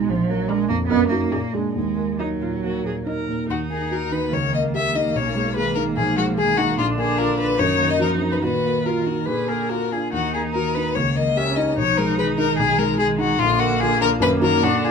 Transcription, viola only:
0.50 0.81 A#4 medium
0.90 1.21 A#4 medium
1.32 1.64 G#4 medium
2.19 2.27 D#4 medium
2.41 2.49 F4 soft
2.64 2.86 F#4 medium
2.86 2.94 G#4 soft
3.08 3.50 A#4 medium
3.51 4.30 D#4 soft
4.34 6.80 A#3 medium
6.78 7.59 D4 medium
7.59 8.44 D#4 medium
8.42 8.81 F#4 medium
8.84 9.08 F4 medium
9.06 9.26 F#4 soft
9.27 9.50 G#4 medium
9.49 9.71 A#4 soft
9.69 9.92 F#4 medium
9.91 10.11 F4 soft
10.12 10.98 D#4 medium
10.96 11.39 A#3 medium
11.38 11.77 C#4 medium
11.78 12.61 D#4 medium
12.60 13.40 G#3 medium
13.41 14.64 A#3 medium
14.62 14.90 D4 medium

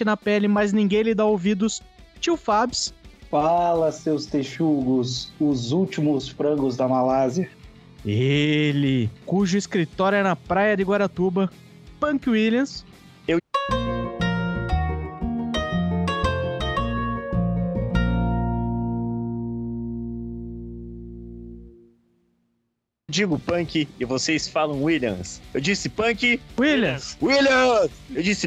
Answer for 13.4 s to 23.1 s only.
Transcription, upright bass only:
13.69 14.02 A#1 medium
14.20 14.42 A#1 medium
14.55 14.65 A#1 medium
14.71 15.04 D#2 medium
15.22 15.44 D#2 medium
15.56 15.67 D#2 medium
15.72 16.05 F2 medium
16.23 16.46 F2 medium
16.59 16.71 C2 medium
16.77 17.14 A#1 medium
17.33 17.60 A#1 medium
17.75 17.89 A#1 medium
17.94 21.66 A#1 medium

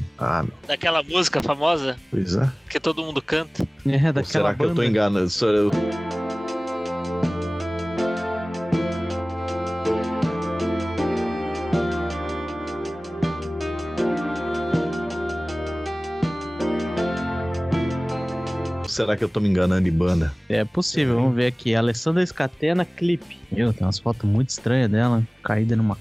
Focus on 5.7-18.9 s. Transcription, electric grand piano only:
5.71 7.93 F3 medium
5.71 7.93 A3 medium
5.71 7.93 C4 medium
5.71 7.94 E4 medium
5.71 7.94 A4 medium
7.97 8.68 F3 medium
7.97 8.68 A3 medium
7.97 8.68 C4 medium
7.97 8.69 A4 medium
7.97 8.69 E5 medium
8.72 9.80 F3 medium
8.72 9.81 A3 medium
8.72 9.81 C4 medium
8.72 9.81 E4 medium
8.72 9.82 C5 medium
9.85 10.56 F3 medium
9.85 10.56 A3 medium
9.85 10.56 C4 medium
9.85 10.56 E4 medium
9.85 10.56 A4 loud
10.60 10.93 F3 medium
10.60 10.93 A3 medium
10.60 10.93 C4 medium
10.60 10.94 E4 medium
10.60 10.94 A4 medium
10.97 11.68 F3 medium
10.97 11.68 A#3 medium
10.97 11.69 D4 medium
10.97 11.69 D#4 medium
10.97 11.69 G4 loud
11.72 13.94 D#3 medium
11.72 13.93 F3 medium
11.72 13.93 A#3 medium
11.72 13.94 G4 medium
11.72 13.93 D5 medium
13.97 14.68 F3 medium
13.97 14.68 A#3 medium
13.97 14.68 D4 medium
13.97 14.69 D#4 medium
13.97 14.69 G4 medium
14.71 15.80 F3 medium
14.71 15.80 A#3 medium
14.71 15.81 D#4 medium
14.71 15.82 A#4 medium
14.71 15.81 D5 medium
16.59 16.92 F3 medium
16.59 16.92 A#3 medium
16.59 16.92 D#4 medium
16.59 16.92 G4 medium
16.59 16.92 D5 medium
16.96 17.68 F3 medium
16.96 17.68 A3 medium
16.96 17.68 C4 medium
16.96 17.68 A4 loud
16.96 17.68 E5 medium
17.71 18.87 F3 medium
17.71 18.87 A3 medium
17.71 18.87 C4 medium
17.71 18.87 E4 medium
17.71 18.87 A4 medium

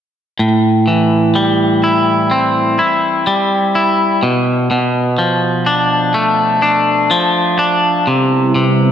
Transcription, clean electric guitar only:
0.39 2.79 A2 soft
0.88 3.28 E3 soft
1.35 3.26 G3 soft
1.84 2.78 E4 soft
2.31 4.23 C4 soft
2.79 3.74 E4 soft
3.27 4.23 G3 soft
3.75 4.23 E4 soft
4.23 4.70 B2 soft
4.71 7.11 B2 soft
5.18 7.10 F3 soft
5.66 6.61 D4 soft
6.14 8.07 A3 soft
6.62 7.58 D4 soft
7.11 8.07 F3 soft
7.59 8.07 D4 soft
8.07 8.54 C3 soft
8.55 8.92 C3 soft

